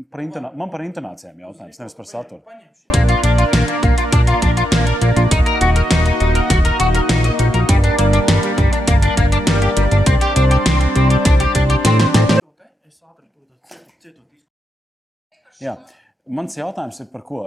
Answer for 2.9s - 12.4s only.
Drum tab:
HH |xxxxxxxxxxxxxxxx|xxxxxxxxxxxxxxxx|xxxxxxxxxxxxxxxx|xxxxxxxxxxxxxxxx|
SD |----o-------o---|----o---o---o---|----o-------o---|----o---o---oooo|
BD |o-----o-o-o-----|o-------o-------|o-----o-o-o-----|o-------o-o-----|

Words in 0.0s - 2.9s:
Par intonā... Man par intonācijām jautājums, nevis par saturu.